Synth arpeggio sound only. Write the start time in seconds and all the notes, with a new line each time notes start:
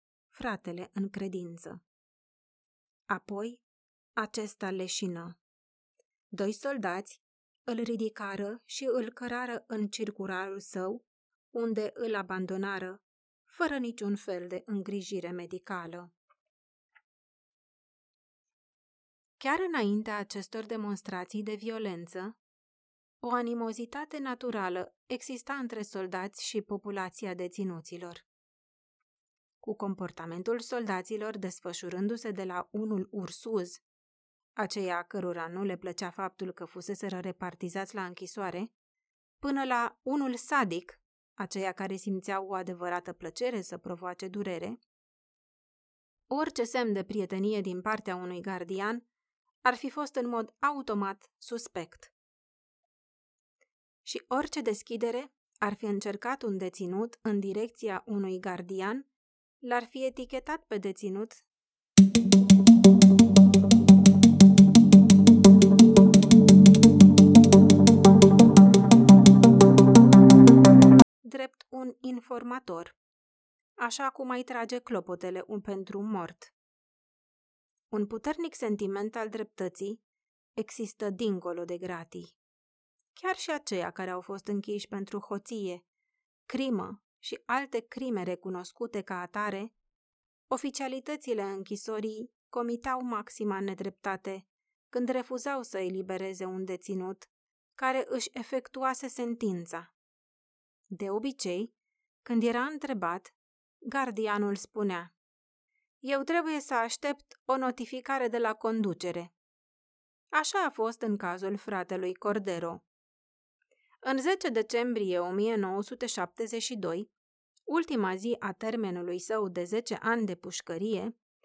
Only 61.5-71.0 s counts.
61.98 G3
62.15 A#3
62.32 G3
62.50 G3
62.67 A#3
62.84 G3
63.02 G3
63.19 A#3
63.36 G3
63.54 G3
63.71 A#3
63.88 G3
64.06 G3
64.23 A#3
64.40 G3
64.58 G3
64.75 A#3
64.92 G3
65.10 G3
65.27 A#3
65.44 G3
65.62 G3
65.79 A#3
65.97 G3
66.14 G3
66.31 A#3
66.49 G3
66.66 G3
66.83 A#3
67.00 G3
67.18 G3
67.35 A#3
67.52 G3
67.70 G3
67.87 A#3
68.05 G3
68.22 G3
68.39 A#3
68.57 G3
68.74 G3
68.91 A#3
69.09 G3
69.26 G3
69.43 A#3
69.61 G3
69.78 G3
69.95 A#3
70.13 G3
70.30 G3
70.47 A#3
70.65 G3
70.82 G3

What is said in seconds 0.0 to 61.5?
fratele în credință. Apoi, acesta leșină. Doi soldați îl ridicară și îl cărară în circularul său, unde îl abandonară, fără niciun fel de îngrijire medicală. Chiar înaintea acestor demonstrații de violență, o animozitate naturală exista între soldați și populația deținuților. Cu comportamentul soldaților desfășurându-se de la unul ursuz, aceia cărora nu le plăcea faptul că fuseseră repartizați la închisoare, până la unul sadic, aceia care simțeau o adevărată plăcere să provoace durere, orice semn de prietenie din partea unui gardian ar fi fost în mod automat suspect și orice deschidere ar fi încercat un deținut în direcția unui gardian, l-ar fi etichetat pe deținut